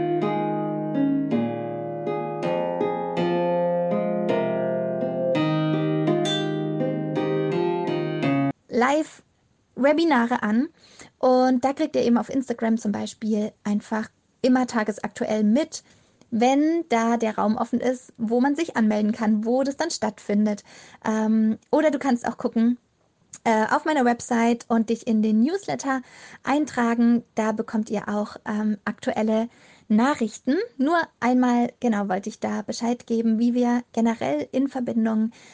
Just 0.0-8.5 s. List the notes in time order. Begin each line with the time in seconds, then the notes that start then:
Already playing: D#3 G#3 F4
0.22 G#3 G#4
0.95 C#4
1.31 A#2 G#4
2.07 G#4
2.43 F2
2.81 G#4
3.17 F3 C4
3.91 G#3
4.29 C3 A#4
5.01 C4
5.35 D#3
5.73 G4
6.07 G#3 F4
6.25 G4
6.80 C4
7.16 D#3 G4
7.52 F3
7.87 D#3
8.22 C#3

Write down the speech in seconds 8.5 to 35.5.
live Webinare an. Und da kriegt ihr eben auf Instagram zum Beispiel einfach immer tagesaktuell mit, wenn da der Raum offen ist, wo man sich anmelden kann, wo das dann stattfindet. Ähm, oder du kannst auch gucken, äh, auf meiner Website und dich in den Newsletter eintragen. Da bekommt ihr auch ähm, aktuelle Nachrichten. Nur einmal, genau, wollte ich da Bescheid geben, wie wir generell in Verbindung